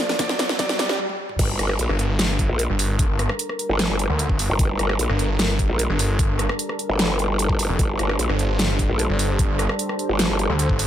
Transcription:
0.00 0.95 G2 medium
0.00 0.95 G3 medium
0.00 0.95 A#3 medium
0.00 0.18 D5 medium
0.00 0.95 A5 medium
0.00 riser medium
0.09 snare medium
0.09 closed hi-hat soft
0.19 0.58 D5 loud
0.19 kick loud
0.19 snare loud
0.19 closed hi-hat medium
0.29 snare medium
0.39 snare loud
0.39 closed hi-hat medium
0.49 snare medium
0.59 0.78 D5 loud
0.59 kick loud
0.59 snare loud
0.59 closed hi-hat medium
0.69 snare loud
0.69 closed hi-hat soft
0.79 0.98 D5 loud
0.79 snare loud
0.79 closed hi-hat medium
0.89 snare loud
0.99 high tom medium
1.09 high tom medium
1.29 mid tom medium
1.39 1.58 G1 loud
1.39 10.86 G3 medium
1.39 10.86 D4 medium
1.39 10.86 A4 medium
1.39 7.77 A#4 medium
1.39 kick loud
1.39 closed hi-hat medium
1.39 crash loud
1.59 1.78 G1 loud
1.59 cross-stick medium
1.59 closed hi-hat medium
1.69 cross-stick medium
1.79 1.88 A#1 loud
1.79 closed hi-hat medium
1.89 2.48 G1 loud
1.89 cross-stick medium
1.99 closed hi-hat medium
2.19 snare loud
2.19 closed hi-hat medium
2.39 kick medium
2.39 closed hi-hat medium
2.49 2.68 A#1 medium
2.59 closed hi-hat medium
2.69 3.28 G1 medium
2.79 open hi-hat loud
2.99 kick loud
2.99 closed hi-hat medium
3.19 cross-stick medium
3.19 closed hi-hat medium
3.29 cross-stick medium
3.39 closed hi-hat medium
3.49 cross-stick medium
3.59 closed hi-hat medium
3.69 3.88 G1 loud
3.79 snare loud
3.79 closed hi-hat medium
3.89 4.08 G1 loud
3.99 closed hi-hat medium
4.09 4.28 D2 loud
4.19 closed hi-hat medium
4.29 4.48 G1 loud
4.29 kick medium
4.39 open hi-hat medium
4.49 4.58 G1 medium
4.59 4.78 G1 loud
4.59 kick loud
4.59 closed hi-hat medium
4.79 4.98 G1 loud
4.79 cross-stick medium
4.79 closed hi-hat medium
4.89 cross-stick medium
4.99 5.08 A#1 loud
4.99 closed hi-hat medium
5.09 5.68 G1 loud
5.09 cross-stick soft
5.19 closed hi-hat medium
5.39 snare loud
5.39 closed hi-hat medium
5.59 kick medium
5.59 closed hi-hat medium
5.69 5.88 A#1 medium
5.79 closed hi-hat medium
5.89 6.48 G1 medium
5.99 open hi-hat medium
6.19 kick loud
6.19 closed hi-hat medium
6.39 cross-stick medium
6.39 closed hi-hat medium
6.49 cross-stick medium
6.59 closed hi-hat medium
6.69 cross-stick medium
6.79 closed hi-hat medium
6.89 7.68 G1 loud
6.99 snare loud
6.99 closed hi-hat medium
7.19 closed hi-hat medium
7.39 closed hi-hat medium
7.49 kick medium
7.59 open hi-hat medium
7.69 7.78 F1 loud
7.79 7.98 G1 loud
7.79 10.86 C5 medium
7.79 kick loud
7.79 closed hi-hat medium
7.99 8.18 G1 loud
7.99 cross-stick medium
7.99 closed hi-hat medium
8.09 cross-stick medium
8.19 8.28 A#1 loud
8.19 closed hi-hat medium
8.29 8.88 G1 loud
8.29 cross-stick medium
8.39 closed hi-hat soft
8.59 snare loud
8.59 closed hi-hat medium
8.79 kick medium
8.79 closed hi-hat soft
8.89 9.08 A#1 loud
8.99 closed hi-hat medium
9.09 9.68 G1 loud
9.19 open hi-hat medium
9.39 kick loud
9.39 closed hi-hat medium
9.59 cross-stick medium
9.59 closed hi-hat medium
9.69 cross-stick medium
9.79 closed hi-hat medium
9.89 cross-stick medium
9.99 closed hi-hat medium
10.09 10.28 G1 medium
10.19 snare loud
10.19 closed hi-hat medium
10.29 10.48 G1 medium
10.39 closed hi-hat soft
10.49 10.68 D2 loud
10.59 closed hi-hat medium
10.69 10.86 G1 loud
10.69 kick medium
10.79 open hi-hat loud

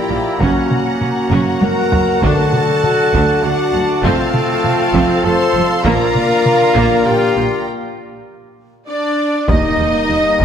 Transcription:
0.00 0.36 F3 medium
0.00 0.40 F3 medium
0.00 2.06 A#3 medium
0.00 2.22 A#3 medium
0.00 0.40 E4 medium
0.00 0.40 F4 medium
0.00 0.40 G4 loud
0.00 2.22 A#4 medium
0.00 0.36 D5 medium
0.00 0.40 D5 medium
0.00 0.40 G5 medium
0.00 2.17 A#5 medium
0.09 0.17 A#1 medium
0.09 0.18 A#2 medium
0.09 0.19 F3 medium
0.39 0.47 F#1 medium
0.39 0.48 F#2 medium
0.39 4.00 F#3 medium
0.39 1.44 C#4 medium
0.39 0.69 C#4 medium
0.39 4.03 F#4 medium
0.39 1.61 F#4 medium
0.39 4.05 F#4 medium
0.39 2.22 C#5 medium
0.39 4.03 F#5 medium
0.39 1.59 F#5 medium
0.39 taiko loud
0.71 taiko mid medium
1.01 taiko mid medium
1.30 1.38 F#1 medium
1.30 1.39 F#2 medium
1.30 1.59 C#4 medium
1.30 taiko mid medium
1.61 1.70 F#1 medium
1.61 1.69 F#2 medium
1.61 1.71 A#3 medium
1.61 2.20 F#4 medium
1.61 2.21 A#4 loud
1.61 2.22 A#5 medium
1.61 taiko high medium
1.92 2.00 F#1 medium
1.92 2.00 F#2 medium
1.92 2.02 F#3 medium
1.92 taiko low medium
2.22 2.30 D2 medium
2.22 2.31 D2 medium
2.22 3.09 D3 loud
2.22 5.82 A3 loud
2.22 4.04 D4 medium
2.22 2.51 D4 loud
2.22 3.40 F#4 loud
2.22 5.86 A4 medium
2.22 3.41 A4 loud
2.22 4.04 D5 medium
2.22 5.81 A5 medium
2.22 3.43 A5 loud
2.22 taiko loud
2.53 taiko mid medium
2.84 taiko mid medium
3.12 3.20 D2 loud
3.12 3.22 D2 loud
3.12 3.41 D4 medium
3.12 taiko medium
3.42 3.50 D2 medium
3.42 3.51 D2 medium
3.42 3.52 A3 medium
3.42 4.03 D4 medium
3.42 4.04 F#4 loud
3.42 4.04 F#5 loud
3.73 3.81 D2 medium
3.73 3.82 D2 medium
3.73 3.82 F#3 medium
4.03 4.11 F1 medium
4.03 4.13 F2 loud
4.03 5.82 F3 loud
4.03 5.85 C4 medium
4.03 5.22 C4 loud
4.03 4.32 C4 loud
4.03 5.25 F4 loud
4.03 7.67 F4 medium
4.03 5.82 A4 loud
4.03 5.81 F5 medium
4.03 5.85 F5 medium
4.03 5.22 F5 loud
4.03 taiko loud
4.34 taiko mid medium
4.64 taiko mid medium
4.93 5.01 F1 loud
4.93 5.02 F2 loud
4.93 5.23 C4 medium
4.93 taiko medium
5.24 5.32 F1 medium
5.24 5.33 F2 medium
5.24 5.33 A3 medium
5.24 5.85 A4 loud
5.24 5.68 C5 loud
5.24 5.84 C6 loud
5.54 5.62 F1 medium
5.54 5.64 F2 medium
5.54 5.64 F3 medium
5.84 5.92 A#1 loud
5.84 5.94 A#2 loud
5.84 7.62 D3 loud
5.84 7.62 A#3 loud
5.84 6.13 A#3 loud
5.84 7.67 A#3 loud
5.84 7.03 F4 loud
5.84 7.67 A#4 loud
5.84 7.67 A#4 medium
5.84 7.04 A#4 loud
5.84 7.67 D5 medium
5.84 7.66 F5 loud
5.84 7.06 A#5 loud
5.84 taiko loud
6.15 taiko mid medium
6.46 taiko mid medium
6.74 6.83 A#1 loud
6.74 6.84 A#2 loud
6.74 7.03 A#3 loud
6.74 taiko medium
7.05 7.14 A#1 medium
7.05 7.15 A#2 medium
7.05 7.14 F3 medium
7.05 7.65 F4 loud
7.05 7.66 G4 loud
7.05 7.66 G5 loud
7.35 7.44 A#1 medium
7.35 7.44 A#2 medium
7.35 7.43 D3 medium
8.87 9.45 D4 loud
8.87 9.45 D4 medium
8.87 9.44 D5 medium
8.87 9.45 D5 medium
9.47 9.56 D#2 medium
9.47 9.57 D#2 medium
9.47 10.44 G3 medium
9.47 10.44 A#3 medium
9.47 10.44 D#4 loud
9.47 10.44 G4 medium
9.47 10.44 A#4 medium
9.47 10.44 D#5 loud
9.47 10.44 D#5 medium
9.47 10.44 D#5 loud
9.47 taiko medium
9.47 impact medium
9.79 9.87 D#2 medium
10.09 10.17 D#2 medium
10.09 10.18 D#2 medium
10.39 10.44 D#2 loud
10.39 10.44 D#2 medium
10.39 taiko medium

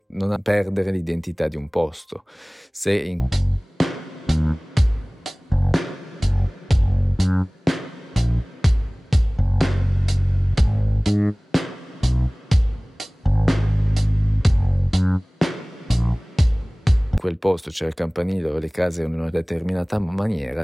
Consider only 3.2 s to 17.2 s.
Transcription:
3.32 3.54 F#1 medium
3.32 closed hi-hat medium
3.80 snare loud
3.80 closed hi-hat medium
4.29 4.50 D#2 medium
4.29 closed hi-hat medium
4.77 kick loud
4.77 closed hi-hat medium
5.26 closed hi-hat medium
5.52 5.70 F#1 medium
5.74 snare loud
5.74 closed hi-hat medium
6.22 6.44 F#1 medium
6.22 closed hi-hat medium
6.71 7.12 F#1 medium
6.71 kick loud
6.71 closed hi-hat medium
7.19 7.41 F#2 medium
7.19 closed hi-hat medium
7.67 snare loud
7.67 closed hi-hat medium
8.16 8.38 A#1 medium
8.16 closed hi-hat medium
8.64 kick loud
8.64 closed hi-hat medium
9.13 kick loud
9.13 closed hi-hat medium
9.39 10.52 F#1 medium
9.61 snare loud
9.61 closed hi-hat medium
10.08 closed hi-hat medium
10.57 10.99 G#1 medium
10.57 kick loud
10.57 closed hi-hat medium
11.06 11.28 G#2 medium
11.06 closed hi-hat medium
11.54 snare loud
11.54 closed hi-hat medium
12.03 12.25 B1 medium
12.03 closed hi-hat medium
12.51 kick loud
12.51 closed hi-hat medium
13.00 closed hi-hat medium
13.26 14.39 G#1 medium
13.48 snare loud
13.48 closed hi-hat medium
13.97 closed hi-hat medium
14.45 14.86 F#1 medium
14.45 kick loud
14.45 closed hi-hat medium
14.93 15.15 F#2 medium
14.93 closed hi-hat medium
15.41 snare loud
15.41 closed hi-hat medium
15.90 16.12 A#1 medium
15.90 closed hi-hat medium
16.39 kick loud
16.39 closed hi-hat medium
16.87 kick medium
16.87 closed hi-hat medium
17.13 17.18 F#1 loud

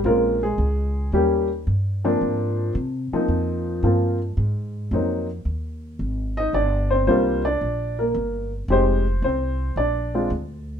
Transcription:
0.04 0.57 A#1 medium
0.04 0.38 G#3 medium
0.04 0.41 A#3 medium
0.04 0.38 C4 medium
0.04 0.38 C#4 medium
0.04 0.39 F4 medium
0.04 0.40 A#4 medium
0.43 1.10 G#3 medium
0.43 1.09 G#4 medium
0.58 1.11 C#2 medium
1.12 1.65 D#2 medium
1.12 1.47 G3 medium
1.12 1.47 A#3 medium
1.12 1.47 C#4 medium
1.12 1.47 G4 medium
1.67 2.19 G2 medium
2.05 2.72 F3 medium
2.05 2.72 A#3 medium
2.05 2.72 C4 medium
2.05 2.72 D4 medium
2.21 2.74 G#2 medium
2.75 3.10 C3 medium
3.12 3.81 F3 medium
3.12 3.80 A#3 medium
3.12 3.81 C4 medium
3.12 3.80 D#4 medium
3.12 muted upright bass stroke soft
3.28 3.81 F2 medium
3.83 4.36 G2 medium
3.83 4.17 F3 medium
3.83 4.17 A#3 medium
3.83 4.18 C4 medium
3.83 4.17 F4 medium
4.37 4.90 G#2 medium
4.91 5.44 F2 medium
4.91 5.26 F#3 medium
4.91 5.26 A#3 medium
4.91 5.26 C4 medium
4.91 5.26 D#4 medium
5.45 5.98 D#2 medium
5.99 6.52 G#1 medium
6.37 6.54 D#4 medium
6.37 6.53 D#5 loud
6.53 7.06 G1 medium
6.53 6.90 D4 medium
6.53 6.92 D5 medium
6.90 7.08 C4 medium
6.90 7.06 C5 medium
7.07 7.60 C2 medium
7.07 7.41 G3 medium
7.07 7.41 A#3 medium
7.07 7.43 C4 medium
7.07 7.41 D4 medium
7.07 7.41 F4 medium
7.07 7.46 C5 medium
7.45 7.96 D4 medium
7.45 8.00 D5 medium
7.61 8.14 A#1 medium
7.99 8.50 A#3 medium
7.99 8.49 A#4 medium
8.14 8.67 G1 medium
8.68 9.21 F1 medium
8.68 9.03 G#3 medium
8.68 9.03 C4 medium
8.68 9.03 D#4 medium
8.68 9.03 G4 medium
8.68 9.23 C5 medium
9.22 9.75 C2 medium
9.22 9.75 C4 medium
9.22 9.79 C5 medium
9.76 10.29 A#1 medium
9.76 10.14 D4 medium
9.76 10.27 D5 medium
10.14 10.29 G#3 medium
10.14 10.29 C4 medium
10.14 10.30 D4 medium
10.14 10.30 F4 medium
10.30 10.80 D2 medium

